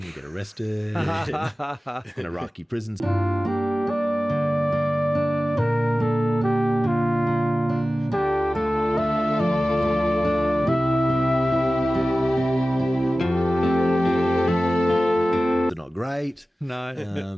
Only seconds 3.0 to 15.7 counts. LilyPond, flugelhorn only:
\new Staff \with { instrumentName = "Flugelhorn" } { \time 6/8 \key f \major \tempo 4. = 47 f'8 g'8 d''2 | bes'8 a'8 g'8 f'4 r8 | g'8 a'8 e''8 d''4. | e''2 r4 |
g'4. a'4. | }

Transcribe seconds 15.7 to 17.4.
are not great, No, Um,